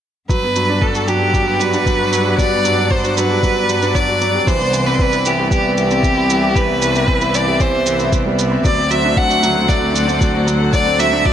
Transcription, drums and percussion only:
0.29 kick, shaker
0.56 shaker
0.82 kick
0.95 shaker
1.08 shaker
1.34 kick, shaker
1.60 shaker
1.73 shaker
1.86 kick, shaker
2.13 shaker
2.38 kick, shaker
2.65 shaker
2.91 kick
3.04 shaker
3.17 shaker
3.43 kick, shaker
3.69 shaker
3.82 shaker
3.95 kick, shaker
4.21 shaker
4.47 kick, shaker
4.73 shaker
4.99 kick
5.13 shaker
5.25 shaker
5.51 kick, shaker
5.77 shaker
5.91 shaker
6.03 kick, shaker
6.30 shaker
6.56 kick, shaker
6.82 shaker
6.95 shaker
7.08 kick
7.21 shaker
7.34 shaker
7.60 kick, shaker
7.86 shaker
7.99 shaker
8.12 kick, shaker
8.39 shaker
8.65 kick, shaker
8.91 shaker
9.17 kick
9.30 shaker
9.43 shaker
9.69 kick, shaker
9.96 shaker
10.09 shaker
10.21 kick, shaker
10.48 shaker
10.73 kick, shaker
10.99 shaker
11.25 kick

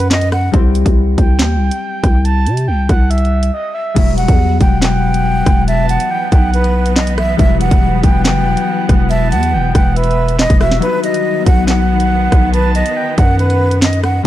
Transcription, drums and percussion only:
0.11 snare, clap
0.21 closed hi-hat
0.32 cross-stick, closed hi-hat
0.54 kick, closed hi-hat
0.75 closed hi-hat
0.86 kick, closed hi-hat
1.18 kick, closed hi-hat
1.39 snare, clap, closed hi-hat
1.71 closed hi-hat
2.04 kick, cross-stick, closed hi-hat
2.25 closed hi-hat
2.46 closed hi-hat
2.57 closed hi-hat
2.89 kick, cross-stick, closed hi-hat
3.11 closed hi-hat
3.18 closed hi-hat
3.25 closed hi-hat
3.43 closed hi-hat
3.96 kick, closed hi-hat, crash
4.18 closed hi-hat
4.28 kick, closed hi-hat
4.61 kick, closed hi-hat
4.82 snare, clap, closed hi-hat
5.14 closed hi-hat
5.46 kick, cross-stick, closed hi-hat
5.68 closed hi-hat
5.89 closed hi-hat
6.00 closed hi-hat
6.32 kick, closed hi-hat
6.54 closed hi-hat
6.64 closed hi-hat
6.86 closed hi-hat
6.96 snare, clap
7.07 closed hi-hat
7.18 cross-stick, closed hi-hat
7.39 kick, closed hi-hat
7.61 closed hi-hat
7.71 kick, closed hi-hat
8.03 kick, closed hi-hat
8.25 snare, clap, closed hi-hat
8.57 closed hi-hat
8.89 kick, cross-stick, closed hi-hat
9.11 closed hi-hat
9.32 closed hi-hat
9.43 closed hi-hat
9.75 kick, cross-stick, closed hi-hat
9.96 closed hi-hat
10.04 closed hi-hat
10.11 closed hi-hat
10.28 closed hi-hat
10.39 snare, clap
10.50 kick, closed hi-hat
10.61 cross-stick, open hi-hat
10.71 snare
10.82 closed hi-hat
11.04 closed hi-hat
11.14 closed hi-hat
11.46 kick, closed hi-hat
11.68 snare, clap, closed hi-hat
12.00 closed hi-hat
12.32 kick, cross-stick, closed hi-hat
12.54 closed hi-hat
12.75 closed hi-hat
12.86 closed hi-hat
13.18 kick, closed hi-hat
13.39 closed hi-hat
13.50 closed hi-hat
13.71 closed hi-hat
13.82 snare, clap
13.93 closed hi-hat
14.04 cross-stick, closed hi-hat

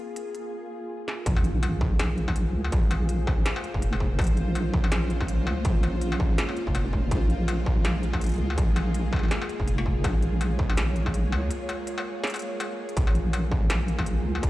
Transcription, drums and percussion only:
0.16 closed hi-hat
0.35 closed hi-hat
1.08 snare
1.26 kick, closed hi-hat
1.36 struck metal
1.44 closed hi-hat
1.63 closed hi-hat, struck metal
1.81 kick
1.99 snare, closed hi-hat, struck metal
2.18 closed hi-hat
2.28 kick, struck metal
2.36 closed hi-hat
2.65 struck metal
2.72 kick, closed hi-hat
2.91 closed hi-hat, struck metal
3.09 closed hi-hat
3.27 kick, struck metal
3.46 snare, closed hi-hat
3.56 struck metal
3.64 closed hi-hat
3.74 kick
3.82 closed hi-hat
3.93 struck metal
4.00 kick
4.19 kick, closed hi-hat, struck metal
4.21 closed hi-hat
4.24 closed hi-hat
4.27 closed hi-hat
4.37 closed hi-hat
4.55 closed hi-hat, struck metal
4.74 kick
4.84 struck metal
4.92 snare, closed hi-hat
5.10 closed hi-hat
5.21 kick, struck metal
5.28 closed hi-hat
5.47 struck metal
5.65 kick, closed hi-hat
5.83 closed hi-hat, struck metal
6.01 closed hi-hat
6.12 struck metal
6.20 kick
6.38 snare, closed hi-hat
6.49 struck metal
6.57 closed hi-hat
6.67 kick
6.75 closed hi-hat, struck metal
6.93 kick
7.11 kick, closed hi-hat
7.30 closed hi-hat
7.48 closed hi-hat, struck metal
7.66 kick
7.85 snare, closed hi-hat, struck metal
8.03 closed hi-hat
8.13 kick, struck metal
8.21 closed hi-hat
8.24 closed hi-hat
8.26 closed hi-hat
8.29 closed hi-hat
8.32 closed hi-hat
8.34 closed hi-hat
8.36 closed hi-hat
8.50 struck metal
8.58 kick, closed hi-hat
8.76 closed hi-hat, struck metal
8.94 closed hi-hat
9.13 kick, struck metal
9.16 struck metal
9.19 struck metal
9.23 struck metal
9.25 struck metal
9.28 snare, closed hi-hat, struck metal
9.42 struck metal
9.49 closed hi-hat
9.60 kick
9.68 closed hi-hat
9.78 struck metal
9.86 kick
10.04 kick, closed hi-hat, struck metal
10.22 closed hi-hat
10.41 closed hi-hat, struck metal
10.59 kick
10.70 struck metal
10.77 snare, closed hi-hat
10.96 closed hi-hat
11.06 kick, struck metal
11.14 closed hi-hat
11.32 struck metal
11.51 closed hi-hat
11.69 closed hi-hat, struck metal
11.87 closed hi-hat
11.98 struck metal
12.24 snare, closed hi-hat
12.27 closed hi-hat
12.30 closed hi-hat
12.34 closed hi-hat, struck metal
12.36 closed hi-hat
12.39 closed hi-hat
12.42 closed hi-hat
12.60 closed hi-hat, struck metal
12.89 closed hi-hat
12.97 kick, closed hi-hat
13.07 struck metal
13.15 closed hi-hat
13.33 closed hi-hat, struck metal
13.52 kick
13.70 snare, closed hi-hat, struck metal
13.88 closed hi-hat
13.99 kick, struck metal
14.06 closed hi-hat
14.35 struck metal
14.43 kick, closed hi-hat

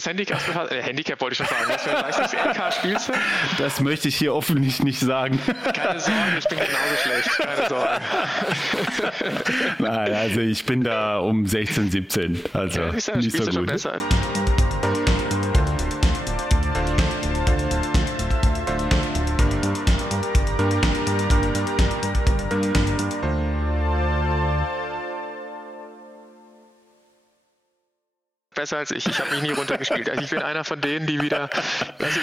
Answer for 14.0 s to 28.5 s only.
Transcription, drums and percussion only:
14.11 kick, snare, closed hi-hat
14.23 closed hi-hat
14.35 closed hi-hat
14.47 kick, closed hi-hat
14.58 kick, closed hi-hat
14.71 closed hi-hat
14.83 closed hi-hat
14.95 closed hi-hat
15.07 kick, snare, closed hi-hat
15.19 closed hi-hat
15.31 closed hi-hat
15.43 closed hi-hat
15.55 kick, closed hi-hat
15.67 closed hi-hat
15.79 closed hi-hat
15.91 closed hi-hat
16.03 kick, snare, closed hi-hat
16.15 closed hi-hat
16.27 closed hi-hat
16.39 closed hi-hat
16.51 kick, closed hi-hat
16.63 closed hi-hat
16.75 closed hi-hat
16.87 closed hi-hat
16.98 kick, snare, closed hi-hat
17.11 closed hi-hat
17.23 closed hi-hat
17.35 closed hi-hat
17.47 kick, closed hi-hat
17.59 closed hi-hat
17.71 closed hi-hat
17.83 closed hi-hat
17.94 kick, snare, closed hi-hat
18.07 closed hi-hat
18.19 closed hi-hat
18.30 kick, closed hi-hat
18.43 kick, closed hi-hat
18.55 closed hi-hat
18.67 closed hi-hat
18.79 closed hi-hat
18.91 kick, snare, closed hi-hat
19.03 closed hi-hat
19.15 closed hi-hat
19.27 closed hi-hat
19.39 kick, closed hi-hat
19.51 closed hi-hat
19.63 closed hi-hat
19.75 closed hi-hat
19.87 kick, snare, closed hi-hat
19.99 closed hi-hat
20.11 closed hi-hat
20.23 closed hi-hat
20.35 kick, closed hi-hat
20.47 closed hi-hat
20.59 closed hi-hat
20.71 closed hi-hat
20.83 kick, snare, closed hi-hat
20.95 closed hi-hat
21.07 closed hi-hat
21.19 closed hi-hat
21.30 kick, closed hi-hat
21.43 closed hi-hat
21.55 closed hi-hat
21.67 closed hi-hat
21.79 kick, snare, closed hi-hat
21.91 closed hi-hat
22.03 closed hi-hat
22.15 kick, closed hi-hat
22.27 kick, closed hi-hat
22.39 closed hi-hat
22.51 closed hi-hat
22.63 closed hi-hat
22.75 kick, snare, closed hi-hat
22.87 closed hi-hat
22.99 closed hi-hat
23.11 closed hi-hat

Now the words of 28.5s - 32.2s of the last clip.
besser als ich. Ich habe mich nie runtergespielt. Also ich bin einer von denen, die wieder, also